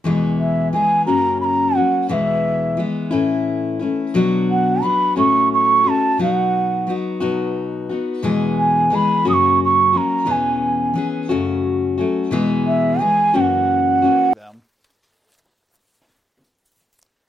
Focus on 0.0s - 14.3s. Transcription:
0.04 0.73 E2 medium
0.04 0.73 B2 medium
0.04 0.72 E3 medium
0.04 0.72 G#3 medium
0.04 0.73 B3 medium
0.04 0.74 G#4 medium
0.40 0.71 E5 medium
0.73 1.07 E3 medium
0.73 1.07 G#3 medium
0.73 1.07 B3 medium
0.73 1.06 G#4 medium
0.73 1.05 G#5 medium
1.06 1.76 F#2 soft
1.06 1.76 C#3 soft
1.06 1.76 F#3 soft
1.06 1.76 A#3 soft
1.06 1.75 C#4 medium
1.06 1.74 F#4 medium
1.06 1.38 A#5 medium
1.41 1.77 A#5 medium
1.41 1.45 B5 medium
1.75 2.09 F#3 soft
1.75 2.10 A#3 soft
1.75 2.10 C#4 soft
1.75 2.09 F#4 soft
1.75 2.09 F#5 medium
2.09 2.77 E2 medium
2.09 2.78 B2 medium
2.09 2.76 E3 medium
2.09 2.76 G#3 medium
2.09 2.78 B3 medium
2.09 2.78 E4 medium
2.09 2.14 F#5 medium
2.13 2.82 E5 medium
2.77 3.11 E3 medium
2.77 3.12 G#3 medium
2.77 3.12 B3 medium
2.77 3.09 E4 medium
3.11 3.81 A2 soft
3.11 3.80 E3 soft
3.11 3.80 A3 medium
3.11 3.80 C#4 medium
3.11 3.78 E4 medium
3.79 4.14 A3 soft
3.79 4.14 C#4 soft
3.79 4.14 E4 soft
4.14 4.82 B2 medium
4.14 4.81 F#3 medium
4.14 4.81 B3 medium
4.14 4.83 D4 medium
4.14 4.84 F#4 medium
4.50 4.84 F#5 medium
4.82 5.16 F#3 medium
4.82 5.17 B3 medium
4.82 5.16 D4 medium
4.82 5.14 F#4 medium
4.82 5.17 B5 medium
5.16 5.86 A2 medium
5.16 5.85 F#3 medium
5.16 5.85 A3 medium
5.16 5.85 C#4 medium
5.16 5.83 F#4 medium
5.16 5.49 C#6 medium
5.54 5.90 C#6 medium
5.84 6.19 A3 soft
5.84 6.19 C#4 soft
5.84 6.18 F#4 soft
5.89 6.21 A5 medium
6.18 6.87 B2 medium
6.18 6.85 F#3 medium
6.18 6.86 B3 medium
6.18 6.87 D#4 medium
6.18 6.88 F#4 medium
6.22 6.93 F#5 medium
6.87 7.21 F#3 soft
6.87 7.21 B3 medium
6.87 7.20 D#4 medium
6.87 7.19 F#4 medium
7.20 7.90 B2 medium
7.20 7.90 F#3 medium
7.20 7.90 B3 medium
7.20 7.89 D#4 medium
7.20 7.88 F#4 medium
7.89 8.23 B3 soft
7.89 8.24 D#4 soft
7.89 8.23 F#4 soft
8.23 8.91 E2 medium
8.23 8.92 B2 medium
8.23 8.89 E3 medium
8.23 8.90 G#3 medium
8.23 8.91 B3 medium
8.23 8.92 G#4 medium
8.59 8.96 G#5 medium
8.90 9.25 E3 medium
8.90 9.26 G#3 medium
8.90 9.25 B3 medium
8.90 9.25 G#4 medium
8.95 9.27 B5 medium
9.25 9.95 F#2 medium
9.25 9.95 C#3 soft
9.25 9.94 F#3 medium
9.25 9.94 A#3 medium
9.25 9.93 C#4 medium
9.25 9.92 F#4 medium
9.29 9.35 D#6 medium
9.34 9.59 C#6 medium
9.65 9.99 C#6 medium
9.93 10.25 F#3 soft
9.93 10.26 A#3 soft
9.93 10.26 C#4 soft
9.93 10.27 F#4 soft
9.97 10.33 A#5 medium
10.25 10.95 E2 medium
10.25 10.96 B2 medium
10.25 10.92 E3 medium
10.25 10.94 B3 medium
10.25 10.95 C#4 medium
10.25 10.96 G#4 medium
10.31 11.07 G#5 medium
10.94 11.29 E3 medium
10.94 11.30 B3 medium
10.94 11.29 C#4 soft
10.94 11.29 G#4 medium
11.29 11.99 F#2 medium
11.29 11.99 C#3 medium
11.29 11.99 F#3 medium
11.29 11.99 A3 medium
11.29 11.98 C#4 medium
11.29 11.96 F#4 medium
11.98 12.32 F#3 soft
11.98 12.32 A3 soft
11.98 12.32 C#4 soft
11.98 12.33 F#4 soft
12.31 13.00 E2 medium
12.31 13.01 B2 medium
12.31 12.98 E3 medium
12.31 12.99 G#3 medium
12.31 13.00 B3 medium
12.31 13.01 G#4 medium
12.67 13.01 E5 medium
12.99 13.33 E3 medium
12.99 13.35 G#3 medium
12.99 13.34 B3 medium
12.99 13.33 G#4 medium
12.99 13.37 G#5 medium
13.34 14.04 F#2 soft
13.34 14.04 C#3 soft
13.34 14.03 E3 soft
13.34 14.03 A#3 medium
13.34 14.02 C#4 medium
13.34 14.01 F#4 medium
13.34 13.42 G5 medium
13.41 14.33 F#5 medium
14.02 14.33 E3 soft
14.02 14.33 A#3 soft
14.02 14.33 C#4 soft
14.02 14.33 F#4 soft

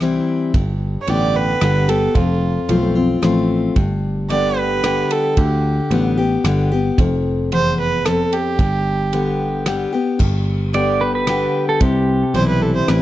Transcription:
0.00 0.19 C2 medium
0.00 0.51 E3 medium
0.00 0.52 G3 medium
0.00 0.52 C4 medium
0.00 0.52 E4 medium
0.00 cross-stick medium
0.00 ride medium
0.54 0.96 G1 medium
0.54 1.56 G2 medium
0.54 kick loud
0.54 ride medium
1.01 1.11 C#5 medium
1.07 1.54 A1 medium
1.07 1.58 D3 soft
1.07 1.59 G3 medium
1.07 1.59 B3 medium
1.07 1.59 G4 medium
1.07 1.37 D5 medium
1.07 ride medium
1.36 1.90 B4 medium
1.61 2.07 G1 medium
1.61 1.87 D3 medium
1.61 1.87 G3 medium
1.61 1.88 B3 medium
1.61 1.87 G4 medium
1.61 cross-stick medium
1.61 ride medium
1.88 2.15 B3 soft
1.88 2.14 G4 soft
1.88 2.16 A4 medium
1.88 ride medium
2.15 2.57 F1 medium
2.15 3.17 F2 medium
2.15 2.69 F4 medium
2.15 kick loud
2.15 ride medium
2.69 3.14 B1 medium
2.69 2.94 F3 soft
2.69 2.95 A3 medium
2.69 2.95 C4 medium
2.69 2.94 F4 medium
2.69 ride medium
2.95 3.22 C4 soft
2.95 3.21 F4 medium
3.22 3.68 A1 medium
3.22 3.73 F3 medium
3.22 3.73 A3 medium
3.22 3.74 C4 medium
3.22 3.74 F4 medium
3.22 cross-stick medium
3.22 ride medium
3.76 5.02 G1 medium
3.76 4.78 G2 medium
3.76 kick loud
3.76 ride medium
4.29 4.81 D3 medium
4.29 4.81 G3 medium
4.29 4.81 B3 soft
4.29 4.81 G4 medium
4.29 4.60 D5 medium
4.29 ride medium
4.58 5.13 B4 loud
4.83 5.34 D3 medium
4.83 5.35 G3 medium
4.83 5.35 B3 medium
4.83 5.35 G4 medium
4.83 cross-stick medium
4.83 ride medium
5.11 5.39 A4 medium
5.11 ride medium
5.37 5.79 D2 medium
5.37 5.89 D3 medium
5.37 5.91 G4 medium
5.37 kick loud
5.37 ride medium
5.91 6.36 A1 medium
5.91 6.16 D3 soft
5.91 6.17 G3 medium
5.91 6.17 B3 medium
5.91 6.16 G4 medium
5.91 ride medium
6.18 6.44 B3 soft
6.18 6.43 G4 medium
6.44 6.90 G1 medium
6.44 6.70 D3 medium
6.44 6.70 G3 medium
6.44 6.71 B3 medium
6.44 6.70 G4 medium
6.44 cross-stick medium
6.44 ride medium
6.72 6.98 B3 soft
6.72 6.97 G4 medium
6.98 8.24 F1 medium
6.98 7.51 F2 medium
6.98 kick loud
6.98 ride medium
7.52 8.03 E2 medium
7.52 7.77 C5 medium
7.52 ride soft
7.80 8.07 B4 medium
8.05 8.56 F2 medium
8.05 8.34 A4 medium
8.05 cross-stick medium
8.05 ride medium
8.33 9.67 G4 medium
8.33 ride soft
8.59 9.85 G1 medium
8.59 9.61 G2 medium
8.59 kick loud
8.59 ride medium
9.13 9.64 D3 medium
9.13 9.64 G3 medium
9.13 9.64 B3 medium
9.13 9.64 G4 medium
9.13 ride soft
9.66 9.92 D3 medium
9.66 9.92 G3 medium
9.66 9.92 B3 medium
9.66 9.91 G4 medium
9.66 cross-stick medium
9.66 ride medium
9.93 10.19 B3 soft
9.93 10.19 G4 soft
10.19 11.46 G1 medium
10.19 11.22 G2 medium
10.19 kick loud
10.19 crash medium
10.73 11.25 D3 medium
10.73 11.25 G3 medium
10.73 11.25 B3 medium
10.73 11.25 G4 medium
10.73 11.02 D5 medium
10.73 ride medium
11.01 11.14 B4 medium
11.15 11.65 B4 medium
11.27 11.78 D3 medium
11.27 11.79 G3 medium
11.27 11.79 B3 medium
11.27 11.79 G4 medium
11.27 cross-stick medium
11.27 ride medium
11.69 11.82 A4 medium
11.81 12.23 C2 medium
11.81 12.83 C3 medium
11.81 12.36 G4 medium
11.81 kick loud
11.81 ride medium
12.34 12.80 B1 medium
12.34 12.86 E3 medium
12.34 12.86 G3 medium
12.34 12.86 C4 medium
12.34 12.87 E4 medium
12.34 12.47 C5 medium
12.34 ride soft
12.48 12.63 B4 medium
12.62 12.74 A4 medium
12.75 12.90 C5 medium
12.88 13.01 A1 medium
12.88 13.01 E3 medium
12.88 13.01 G3 medium
12.88 13.01 C4 medium
12.88 13.01 E4 medium
12.88 13.01 B4 medium
12.88 cross-stick medium
12.88 ride medium

